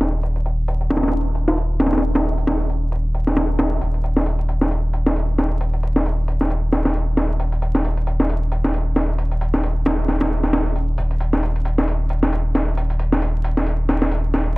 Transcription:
0.00 3.80 D#1 medium
0.00 snare soft
0.00 closed hi-hat medium
0.23 closed hi-hat medium
0.36 closed hi-hat soft
0.46 closed hi-hat medium
0.68 closed hi-hat medium
0.81 closed hi-hat soft
0.90 snare medium
0.90 closed hi-hat medium
0.97 snare medium
0.97 closed hi-hat medium
1.03 snare medium
1.03 closed hi-hat medium
1.08 snare medium
1.08 closed hi-hat medium
1.13 closed hi-hat medium
1.35 closed hi-hat medium
1.48 snare medium
1.58 closed hi-hat medium
1.80 snare medium
1.80 closed hi-hat medium
1.86 snare medium
1.86 closed hi-hat medium
1.93 snare medium
1.93 closed hi-hat medium
1.98 snare medium
1.98 closed hi-hat medium
2.02 closed hi-hat medium
2.15 snare loud
2.15 closed hi-hat medium
2.25 closed hi-hat soft
2.38 closed hi-hat medium
2.47 snare loud
2.47 closed hi-hat medium
2.60 closed hi-hat soft
2.69 closed hi-hat medium
2.92 closed hi-hat medium
3.14 closed hi-hat medium
3.27 snare medium
3.37 snare loud
3.37 closed hi-hat medium
3.59 snare loud
3.59 closed hi-hat medium
3.81 10.96 D#1 medium
3.81 closed hi-hat medium
3.94 closed hi-hat soft
4.04 closed hi-hat medium
4.16 snare soft
4.26 closed hi-hat medium
4.39 closed hi-hat soft
4.49 closed hi-hat medium
4.61 snare soft
4.71 closed hi-hat medium
4.93 closed hi-hat medium
5.06 snare medium
5.16 closed hi-hat medium
5.38 snare soft
5.38 closed hi-hat medium
5.61 closed hi-hat medium
5.74 closed hi-hat soft
5.83 closed hi-hat medium
5.96 snare soft
6.06 closed hi-hat medium
6.28 closed hi-hat medium
6.41 snare soft
6.50 closed hi-hat medium
6.72 snare soft
6.72 open hi-hat medium
6.85 snare medium
6.95 closed hi-hat medium
7.17 snare soft
7.17 closed hi-hat medium
7.40 closed hi-hat medium
7.52 closed hi-hat soft
7.62 closed hi-hat medium
7.75 snare soft
7.84 closed hi-hat medium
7.97 closed hi-hat soft
8.07 closed hi-hat medium
8.20 snare soft
8.29 closed hi-hat medium
8.52 closed hi-hat medium
8.64 snare medium
8.74 closed hi-hat medium
8.96 snare soft
8.96 closed hi-hat medium
9.19 closed hi-hat medium
9.31 closed hi-hat soft
9.41 closed hi-hat medium
9.54 snare soft
9.63 closed hi-hat medium
9.86 snare loud
9.86 closed hi-hat medium
10.08 snare soft
10.08 closed hi-hat medium
10.21 snare loud
10.21 closed hi-hat medium
10.43 snare soft
10.43 closed hi-hat medium
10.53 snare loud
10.53 closed hi-hat medium
10.76 closed hi-hat medium
10.98 14.58 D#1 medium
10.98 closed hi-hat medium
11.11 closed hi-hat soft
11.20 closed hi-hat medium
11.33 snare soft
11.43 closed hi-hat medium
11.56 closed hi-hat soft
11.65 closed hi-hat medium
11.78 snare soft
11.88 closed hi-hat medium
12.10 closed hi-hat medium
12.23 snare medium
12.33 closed hi-hat medium
12.55 snare soft
12.55 closed hi-hat medium
12.77 closed hi-hat medium
12.90 closed hi-hat soft
12.99 closed hi-hat medium
13.12 snare soft
13.22 closed hi-hat medium
13.44 closed hi-hat medium
13.57 snare soft
13.66 closed hi-hat medium
13.89 snare soft
13.89 open hi-hat medium
14.02 snare medium
14.11 closed hi-hat medium
14.34 snare medium
14.34 closed hi-hat medium

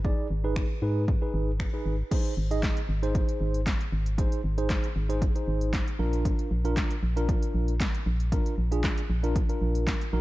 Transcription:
0.00 0.13 G#1 medium
0.05 0.26 D#4 medium
0.05 0.26 G#4 medium
0.05 0.27 D5 medium
0.05 kick loud
0.31 0.65 G#1 medium
0.44 0.65 D#4 medium
0.44 0.65 G#4 medium
0.44 0.66 B4 medium
0.56 finger snap loud
0.56 kick loud
0.82 1.16 G#2 medium
0.82 1.04 D#4 medium
0.82 1.04 G#4 medium
0.82 1.04 B4 medium
1.08 kick loud
1.22 1.50 D#4 medium
1.22 1.50 G#4 medium
1.22 1.50 B4 medium
1.34 1.68 G#1 loud
1.60 finger snap loud
1.60 kick loud
1.73 1.95 D#4 medium
1.73 1.95 G#4 medium
1.73 1.95 B4 medium
1.86 2.03 G#1 medium
2.11 2.33 D#4 medium
2.11 2.33 G#4 medium
2.11 2.33 C5 loud
2.11 kick loud
2.11 closed hi-hat medium
2.11 crash medium
2.25 closed hi-hat soft
2.37 2.72 G#1 loud
2.51 2.79 D#4 medium
2.51 2.79 G#4 medium
2.51 2.80 D#5 medium
2.51 closed hi-hat medium
2.63 kick loud
2.63 snare medium
2.63 clap loud
2.63 closed hi-hat medium
2.77 closed hi-hat soft
2.89 3.23 G#1 loud
3.03 3.59 D#4 medium
3.03 3.60 G#4 medium
3.03 3.60 C5 loud
3.03 closed hi-hat medium
3.15 kick loud
3.15 closed hi-hat medium
3.29 closed hi-hat medium
3.41 3.75 G#1 medium
3.54 closed hi-hat soft
3.67 kick loud
3.67 snare loud
3.67 clap loud
3.67 closed hi-hat medium
3.81 closed hi-hat soft
3.92 4.27 G#1 loud
4.06 closed hi-hat medium
4.18 4.40 D#4 medium
4.18 4.40 G#4 medium
4.18 4.40 C5 loud
4.18 kick loud
4.18 closed hi-hat medium
4.32 closed hi-hat soft
4.44 4.78 G#1 medium
4.58 4.86 D#4 medium
4.58 4.86 G#4 medium
4.58 4.87 C5 medium
4.58 closed hi-hat medium
4.70 kick loud
4.70 snare medium
4.70 clap loud
4.70 closed hi-hat medium
4.84 closed hi-hat soft
4.96 5.30 G#1 loud
5.09 5.23 D#4 medium
5.09 5.23 G#4 medium
5.09 5.23 C5 medium
5.09 closed hi-hat medium
5.22 kick loud
5.22 closed hi-hat medium
5.35 5.85 D#4 medium
5.35 5.85 G#4 medium
5.35 5.85 C5 medium
5.35 closed hi-hat medium
5.48 5.82 G#1 medium
5.61 closed hi-hat soft
5.73 kick loud
5.73 snare loud
5.73 clap loud
5.73 closed hi-hat medium
5.87 closed hi-hat soft
5.99 6.34 A#1 loud
5.99 6.51 D4 medium
5.99 6.51 F4 medium
5.99 6.51 A#4 medium
6.13 closed hi-hat soft
6.25 kick loud
6.25 closed hi-hat medium
6.39 closed hi-hat soft
6.51 6.85 A#1 loud
6.65 6.93 D4 medium
6.65 6.93 F4 medium
6.65 6.93 A#4 loud
6.65 closed hi-hat medium
6.77 kick loud
6.77 snare medium
6.77 clap loud
6.77 closed hi-hat medium
6.91 closed hi-hat medium
7.03 7.37 A#1 loud
7.16 7.73 D4 medium
7.16 7.73 F4 medium
7.16 7.74 A#4 medium
7.16 closed hi-hat medium
7.29 kick loud
7.29 closed hi-hat medium
7.42 closed hi-hat medium
7.55 7.89 A#1 loud
7.68 closed hi-hat medium
7.80 kick loud
7.80 snare loud
7.80 clap loud
7.80 closed hi-hat medium
7.95 closed hi-hat soft
8.06 8.41 A#1 loud
8.20 closed hi-hat medium
8.32 8.54 D4 medium
8.32 8.54 F4 medium
8.32 8.54 A#4 medium
8.32 kick loud
8.32 closed hi-hat medium
8.46 closed hi-hat medium
8.58 8.92 A#1 medium
8.72 9.00 D4 medium
8.72 9.00 F4 medium
8.72 9.00 G#4 medium
8.72 closed hi-hat medium
8.84 kick loud
8.84 snare medium
8.84 clap loud
8.84 closed hi-hat medium
8.98 closed hi-hat soft
9.10 9.44 A#1 loud
9.23 9.37 D4 medium
9.23 9.37 F4 medium
9.23 9.37 A#4 medium
9.23 closed hi-hat medium
9.36 kick loud
9.36 closed hi-hat medium
9.49 9.99 D4 medium
9.49 9.99 F4 medium
9.49 9.99 A#4 medium
9.49 closed hi-hat medium
9.62 9.96 A#1 medium
9.75 closed hi-hat medium
9.87 kick loud
9.87 snare loud
9.87 clap loud
9.87 closed hi-hat medium
10.01 closed hi-hat soft
10.13 10.21 A#1 loud
10.13 10.21 D#4 medium
10.13 10.21 F#4 medium
10.13 10.21 A#4 loud

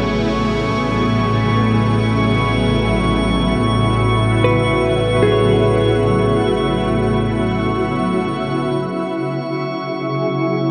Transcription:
0.00 8.78 A1 medium
0.00 8.78 C#3 medium
0.00 8.83 F#3 medium
0.00 8.79 A3 medium
0.00 8.82 B3 medium
0.00 10.70 E4 medium
0.00 3.09 G#4 medium
0.00 0.97 B4 medium
0.00 1.30 C#5 medium
0.00 1.00 E5 soft
0.00 8.81 C#6 medium
2.83 10.70 F#4 medium
4.44 5.26 B4 medium
5.23 8.64 G#4 medium
5.27 8.66 B4 soft
5.32 8.69 C#5 soft
8.79 10.70 C#3 medium
8.79 10.70 A3 medium
8.79 10.70 C#6 medium
8.99 10.70 F#3 medium
9.13 10.70 G#4 medium
9.72 10.70 B3 medium

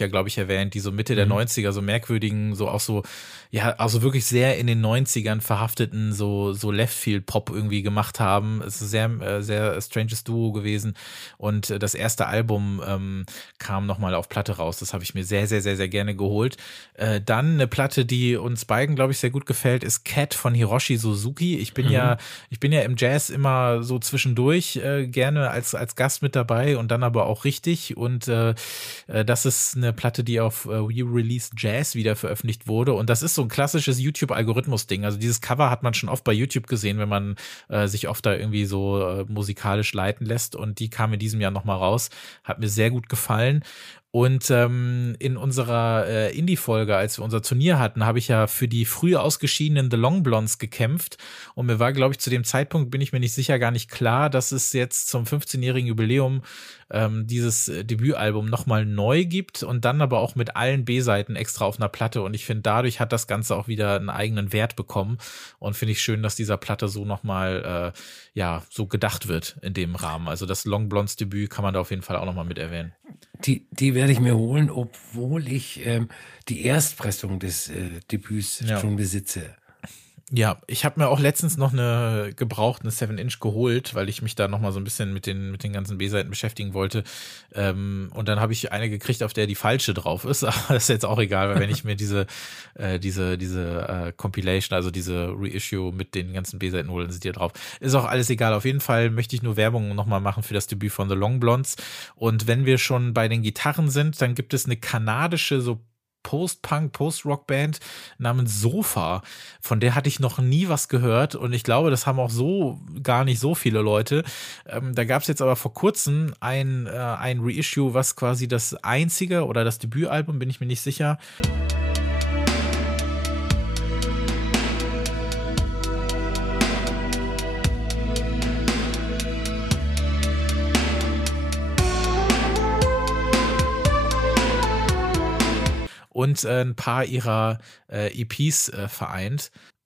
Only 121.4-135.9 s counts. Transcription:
121.40 123.48 D2 medium
121.40 125.54 A3 medium
121.40 123.49 D5 medium
121.40 127.60 E5 medium
121.40 kick loud
121.40 closed hi-hat medium
121.44 123.49 D4 medium
121.44 129.68 E4 medium
121.70 closed hi-hat medium
121.95 closed hi-hat medium
122.21 closed hi-hat medium
122.47 snare loud
122.47 closed hi-hat medium
122.73 snare soft
122.73 closed hi-hat medium
122.99 closed hi-hat medium
123.25 closed hi-hat medium
123.50 125.55 A1 medium
123.50 125.56 B3 medium
123.50 127.61 B4 medium
123.50 kick loud
123.50 closed hi-hat medium
123.77 closed hi-hat medium
124.02 closed hi-hat medium
124.28 snare soft
124.28 closed hi-hat medium
124.54 snare loud
124.54 closed hi-hat medium
124.80 closed hi-hat medium
125.06 closed hi-hat medium
125.32 closed hi-hat medium
125.58 127.62 G1 medium
125.58 127.63 G3 medium
125.58 129.67 B3 medium
125.58 kick loud
125.58 closed hi-hat medium
125.84 closed hi-hat medium
126.09 closed hi-hat medium
126.35 closed hi-hat medium
126.61 snare loud
126.61 closed hi-hat medium
126.87 closed hi-hat medium
127.13 closed hi-hat medium
127.39 closed hi-hat medium
127.64 129.69 A1 medium
127.64 131.74 A3 medium
127.64 129.69 B4 medium
127.64 131.74 E5 medium
127.64 kick loud
127.64 closed hi-hat medium
127.90 closed hi-hat medium
128.16 closed hi-hat medium
128.42 snare soft
128.42 closed hi-hat medium
128.68 snare loud
128.68 closed hi-hat medium
128.94 closed hi-hat medium
129.20 closed hi-hat medium
129.45 closed hi-hat medium
129.71 131.76 D2 medium
129.71 131.76 D4 medium
129.71 131.76 E4 medium
129.71 131.76 D5 medium
129.71 kick loud
129.71 closed hi-hat medium
129.97 closed hi-hat medium
130.23 closed hi-hat medium
130.49 closed hi-hat medium
130.75 snare loud
130.75 closed hi-hat medium
131.01 snare soft
131.01 closed hi-hat medium
131.26 closed hi-hat medium
131.52 closed hi-hat medium
131.78 133.83 A1 medium
131.78 135.87 A3 medium
131.78 135.87 C4 medium
131.78 135.87 E4 medium
131.78 132.19 F#4 loud
131.78 132.14 F#4 medium
131.78 135.87 A4 medium
131.78 135.87 C5 medium
131.78 kick loud
131.78 closed hi-hat loud
131.78 crash loud
132.04 closed hi-hat medium
132.17 132.57 G4 medium
132.17 132.53 G4 medium
132.30 snare loud
132.30 closed hi-hat loud
132.56 132.81 A4 loud
132.56 132.80 A4 loud
132.56 closed hi-hat medium
132.82 133.81 C5 loud
132.82 kick loud
132.82 closed hi-hat loud
133.07 closed hi-hat medium
133.33 snare loud
133.33 closed hi-hat loud
133.59 kick loud
133.59 closed hi-hat medium
133.85 135.87 A1 medium
133.85 134.03 D5 loud
133.85 134.05 D5 loud
133.85 kick loud
133.85 closed hi-hat loud
134.05 134.13 D5 medium
134.05 134.11 D5 medium
134.11 134.35 C5 loud
134.11 134.39 C5 loud
134.11 closed hi-hat medium
134.37 134.61 B4 loud
134.37 134.65 B4 loud
134.37 snare loud
134.37 closed hi-hat loud
134.63 134.87 A4 loud
134.63 134.88 A4 loud
134.63 closed hi-hat medium
134.89 135.16 F#4 medium
134.89 135.13 F#4 loud
134.89 kick loud
134.89 closed hi-hat loud
135.14 135.66 E4 medium
135.14 135.63 E4 medium
135.14 kick medium
135.14 closed hi-hat medium
135.40 snare loud
135.40 closed hi-hat loud
135.66 kick loud
135.66 closed hi-hat medium

